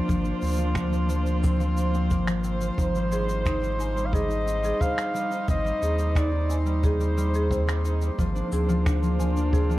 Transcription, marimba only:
3.12 3.28 G#4 medium
3.46 3.62 D#4 medium
3.80 3.96 G#5 medium
4.14 4.30 G#4 loud
4.65 4.80 G#4 medium
4.82 4.98 C5 medium
5.83 5.98 G#4 medium
6.17 6.32 D#4 medium
6.51 6.66 G#5 medium
6.84 7.00 G#4 loud
7.35 7.50 G#4 loud
7.51 7.67 C5 medium
8.53 8.68 G#4 medium
8.86 9.01 D4 medium
9.19 9.35 G#5 medium
9.53 9.69 G#4 loud

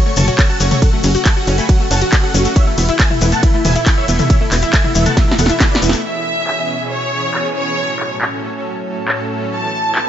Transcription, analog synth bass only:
0.17 0.30 F#1 loud
0.60 0.74 F#1 medium
1.04 1.17 F#1 loud
1.47 1.61 F#1 loud
1.91 2.04 F#1 loud
2.34 2.47 F#1 medium
2.78 2.91 E1 loud
3.21 3.34 E1 loud
3.65 3.78 E1 loud
4.08 4.21 E1 medium
4.52 4.65 E1 loud
4.95 5.08 E1 loud
5.39 5.52 E1 loud
5.82 5.95 E1 loud

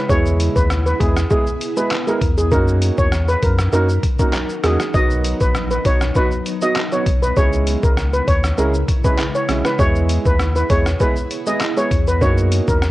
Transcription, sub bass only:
0.09 0.49 E2 loud
0.56 0.94 D#2 medium
1.00 1.26 E2 loud
2.21 2.53 E2 medium
2.52 2.91 F#2 loud
2.98 3.36 E2 medium
3.43 3.69 F#2 loud
3.73 3.99 F#2 loud
4.64 4.78 E2 loud
4.94 5.34 B1 loud
5.41 5.79 A#1 medium
5.85 6.11 B1 loud
7.06 7.32 B1 medium
7.37 7.76 C#2 loud
7.83 8.21 C#2 medium
8.28 8.54 D#2 loud
8.58 8.84 C#2 loud
9.49 9.63 B1 medium
9.79 10.19 E2 loud
10.26 10.64 D#2 medium
10.70 10.96 E2 loud
11.91 12.23 E2 medium
12.21 12.61 F#2 loud
12.68 12.91 E2 medium

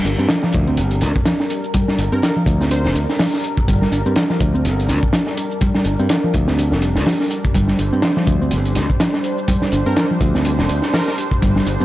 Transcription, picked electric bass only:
0.06 0.12 D4 medium
0.19 0.28 C4 medium
0.29 0.36 F3 medium
0.44 0.66 F3 medium
0.68 1.14 C4 medium
1.26 1.32 F3 medium
1.75 1.85 G3 medium
1.88 1.96 G3 medium
1.99 2.05 D4 medium
2.12 2.22 C4 loud
2.23 2.29 F3 medium
2.36 2.59 F3 medium
2.60 3.07 C4 medium
3.20 3.26 F3 medium
3.68 3.78 G3 medium
3.82 3.90 G3 medium
3.92 3.98 D4 medium
4.06 4.15 C4 loud
4.16 4.23 F3 medium
4.30 4.53 F3 medium
4.54 5.01 C4 medium
5.13 5.19 F3 medium
5.61 5.72 G3 medium
5.75 5.83 G3 medium
5.85 5.92 D4 medium
6.00 6.09 C4 medium
6.10 6.16 F3 medium
6.24 6.47 F3 medium
6.48 6.95 C4 medium
7.06 7.13 F3 medium
7.55 7.66 G3 medium
7.69 7.77 G3 medium
7.79 7.85 D4 medium
7.93 8.02 C4 loud
8.03 8.10 F3 medium
8.17 8.40 F3 medium
8.42 8.88 C4 medium
9.00 9.07 F3 medium
9.48 9.59 G3 medium
9.62 9.70 G3 medium
9.73 9.79 D4 medium
9.86 9.96 C4 loud
9.97 10.03 F3 medium
10.11 10.34 F3 medium
10.35 10.82 C4 medium
10.94 11.00 F3 medium
11.42 11.53 G3 medium
11.56 11.64 G3 medium
11.67 11.73 D4 medium
11.81 11.85 C4 loud

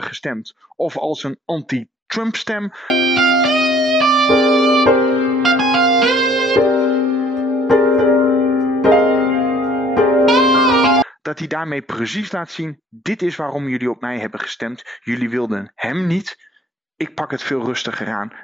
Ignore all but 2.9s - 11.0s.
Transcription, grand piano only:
2.90 4.29 C4 medium
2.90 4.31 F4 medium
2.90 4.29 G4 medium
2.90 4.31 D#5 medium
4.29 4.67 C4 medium
4.29 4.67 G4 medium
4.29 4.68 G#4 medium
4.29 4.68 A#4 medium
4.29 4.68 D5 medium
4.86 5.62 C4 medium
4.86 5.62 G4 medium
4.86 5.62 G#4 medium
4.86 5.63 A#4 medium
4.86 5.63 C5 loud
6.56 7.32 C4 medium
6.56 7.32 G4 medium
6.56 7.33 G#4 medium
6.56 7.33 A#4 medium
6.56 7.33 D5 medium
7.70 7.89 C4 loud
7.70 7.89 G4 medium
7.70 7.89 G#4 medium
7.70 7.89 A#4 medium
7.70 7.90 D5 loud
7.98 8.55 C4 medium
7.98 8.56 G4 medium
7.98 8.56 G#4 medium
7.98 8.56 A#4 medium
7.98 8.56 D5 loud
8.84 9.60 C4 loud
8.84 9.60 G4 medium
8.84 9.60 G#4 medium
8.84 9.61 A#4 medium
8.84 8.91 D#5 medium
8.92 9.64 F5 loud
9.97 10.16 C4 loud
9.97 10.16 G4 medium
9.97 10.16 G#4 medium
9.97 10.17 A#4 medium
9.97 10.17 D5 loud
10.54 10.68 D6 medium
10.54 10.68 F6 medium
10.69 10.83 A#5 medium
10.69 10.82 D6 medium
10.83 10.95 G#5 medium
10.83 10.97 C6 medium
10.97 11.02 F5 soft
10.97 11.02 G#5 medium

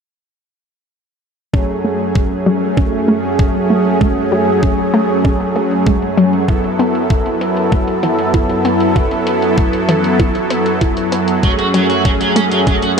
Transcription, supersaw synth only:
1.53 11.39 F#2 medium
1.53 6.44 F#3 medium
1.53 6.44 A3 medium
1.53 6.44 C#4 medium
1.53 6.44 G#4 medium
6.48 13.00 F#3 medium
6.48 11.39 B3 medium
6.48 11.39 E4 medium
6.48 11.39 A4 medium
11.43 13.00 F#2 medium
11.43 13.00 A3 medium
11.43 13.00 C#4 medium
11.43 13.00 G#4 medium

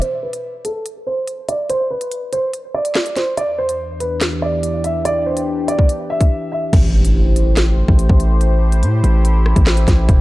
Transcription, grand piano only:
0.02 0.18 C5 loud
0.23 0.62 B4 medium
0.65 0.80 A4 medium
1.07 1.46 C5 medium
1.49 1.64 D5 medium
1.70 1.85 C5 loud
1.90 2.30 B4 medium
2.33 2.48 C5 medium
2.74 3.14 D5 medium
3.16 3.32 C5 medium
3.37 3.53 D5 medium
3.58 3.98 C5 medium
4.00 4.16 B4 medium
4.42 4.82 D5 medium
4.84 5.00 E5 medium
5.05 5.21 D5 medium
5.26 5.66 C5 medium
5.68 5.84 D5 medium
6.10 6.49 E5 medium
6.52 6.68 E5 medium

